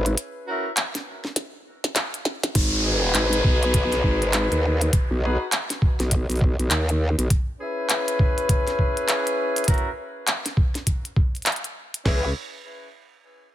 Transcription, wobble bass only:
Already playing: G#1
2.55 G#1
3.14 G#1
3.44 B1
4.04 G#1
4.51 D#2
5.11 B1
6.00 B1
6.29 B1
6.59 B1
6.70 D#2
7.18 B1
12.05 C#2

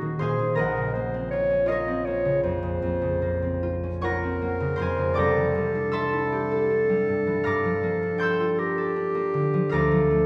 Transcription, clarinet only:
Already playing: F#4
0.19 G#4
0.57 A#4
0.93 C5
1.31 C#5
1.68 D#5
2.05 C#5
2.44 C5
4.03 A#4
5.18 A4
8.59 G4
9.72 A4

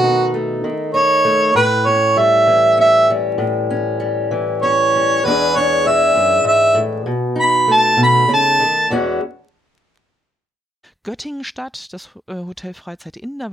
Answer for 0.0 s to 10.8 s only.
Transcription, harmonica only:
Already playing: F#4
0.94 C#5
1.56 B4
1.86 C#5
2.18 E5
2.81 E5
4.62 C#5
5.25 B4
5.56 C#5
5.87 E5
6.47 E5
7.40 B5
7.73 A5
8.03 B5
8.34 A5

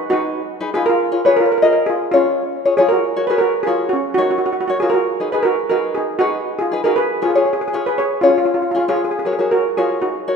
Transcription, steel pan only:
Already playing: D#4
0.10 D#4 F#4
0.74 F4 G#4
0.86 F4 A#4
1.25 G#4 B4
1.37 F4 A#4
1.46 A#4
1.52 A#4
1.58 A#4
1.64 A#4
1.73 A#4
1.86 F4 G#4
2.12 C#4 F4
2.77 F4 G#4
2.89 F#4 A#4
3.27 G#4 B4
3.38 F#4 A#4
3.63 F4 G#4
3.89 C#4 F#4
4.14 D#4 F#4
4.22 F#4
4.31 F#4
4.38 F#4
4.46 F#4
4.53 F#4
4.61 F#4
4.68 F#4
4.80 F4 G#4
4.90 A#4
4.94 F#4
5.32 G#4 B4
5.43 F#4 A#4
5.69 F#4 A#4
5.95 D#4 G#4
6.19 D#4 F#4
6.59 F4 G#4
6.84 F#4 A#4
6.96 G#4 B4
7.23 F4 G#4
7.30 G#4
7.38 G#4
7.45 G#4
7.53 G#4
7.61 G#4
7.68 G#4
7.76 G#4
7.86 G#4 B4
7.98 G#4 C#5
8.21 C#4 F4
8.30 F4
8.38 F4
8.45 F4
8.54 F4
8.62 F4
8.71 F4
8.79 F4
8.89 F4 G#4
8.96 G#4
9.04 G#4
9.11 G#4
9.19 G#4
9.25 G#4
9.33 G#4
9.40 G#4
9.51 F#4 A#4
9.77 F4 G#4
10.01 D#4 F#4

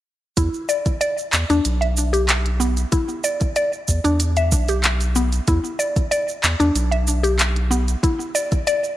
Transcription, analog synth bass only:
0.37 E2
1.33 E2
1.50 E2
1.66 B1
3.88 E2
4.05 E2
4.52 B1
5.48 E2
6.44 E2
6.60 E2
6.75 B1

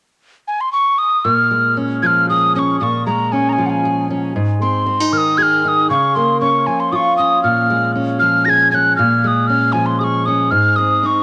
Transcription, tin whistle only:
0.48 G#5
0.61 C6
0.72 C#6
0.98 D#6
1.25 F6
2.02 G#6
2.06 F6
2.29 D#6
2.55 C#6 D#6
2.80 C#6 D#6
3.06 A#5
3.32 G#5
3.49 G#5 A#5
3.66 F#5 G#5
4.62 C6
5.13 F6
5.18 D#6
5.38 G#6
5.43 F6
5.65 D#6 F6
5.90 C#6
6.15 C6
6.41 C#6
6.67 G#5
6.80 C6
6.92 C#6 D#6
7.17 D#6
7.43 F6
8.19 F6
8.45 A#6
8.50 G#6
8.71 F#6 G#6
8.96 F6
9.22 F6
9.27 D#6
9.47 F6
9.72 G#5
9.86 C6
9.99 D#6
10.04 C#6
10.26 D#6
10.51 F6
10.76 D#6
11.02 D#6
11.06 C#6

